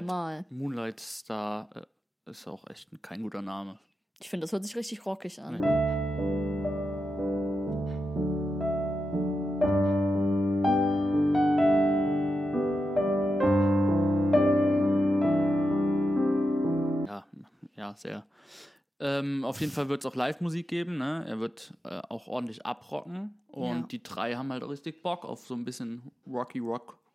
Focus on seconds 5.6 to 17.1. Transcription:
X:1
M:4/4
L:1/16
Q:1/4=64
K:G
V:1 name="Grand piano"
e4 d8 e4 | d4 g3 f e6 d2 | c4 d4 e4 z4 |]
V:2 name="Grand piano" clef=bass
D,,2 [G,DB]4 [G,DB]2 D,,2 [F,DA]4 [F,DA]2 | G,,2 G,2 [B,G]2 D,2 G,2 D,2 [B,G]2 G,2 | G,,2 E,2 [CG]2 G,2 E,2 G,2 [CG]2 E,2 |]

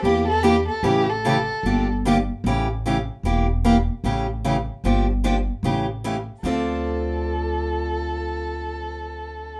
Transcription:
X:1
M:4/4
L:1/8
Q:"Swing" 1/4=150
K:Dm
V:1 name="Violin"
G A G A G A3- | A z6 z | z8 | z8 |
A8- | A8 |]
V:2 name="Steel-string acoustic guitar"
[E,B,DG] z [E,B,DG] z [^C,E,A,^CG] z [C,E,A,CG] z | [D,F,B,DG] z [D,F,B,DG] z [^C,E,A,^CG] z [C,E,A,CG] z | [E,B,DG] z [E,B,DG] z [^C,E,A,^CG] z [C,E,A,CG] z | [D,F,B,DG] z [D,F,B,DG] z [^C,E,A,^CG] z [C,E,A,CG] z |
[D,F,CDA]8- | [D,F,CDA]8 |]
V:3 name="Upright bass" clef=bass
E,,4 A,,,4 | G,,,4 A,,,4 | E,,,4 A,,,4 | G,,,4 A,,,4 |
D,,8- | D,,8 |]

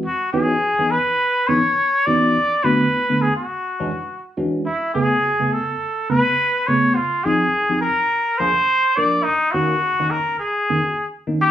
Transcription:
X:1
M:4/4
L:1/16
Q:"Swing 16ths" 1/4=104
K:C#dor
V:1 name="Muted trumpet"
F2 G4 B4 c4 =d2- | =d2 B4 G F6- F z2 | E2 G4 =A4 B4 c2 | =F2 _A4 ^A4 ^B4 =d2 |
D2 F4 A2 G4- G z2 =G |]
V:2 name="Tine electric piano"
z2 [E,B,CDF] z [DF] [E,B,CDG] z [DG] z2 [E,B,CDG] [DG] z2 [E,B,CDF]2 | z2 [=D,=A,B,F] z B, [D,A,B,=D] z [B,F] z2 [E,G,CDF] [DE] z2 [E,G,CDF]2 | z2 [C,=A,B,G] z [B,F] [C,A,B,G] z [B,G] z2 [C,A,B,B] z3 [C,A,B,G]2 | z2 [=F,=C_E_A] z [E^A] [F,CE=G] z [E_A] z2 [^E,^A,=D^G] [DG] z2 [E,A,D^A]2 |
z2 [D,A,CF] z [CG] [D,A,CD] z [CD] z2 [D,A,CG] z3 [D,A,CD]2 |]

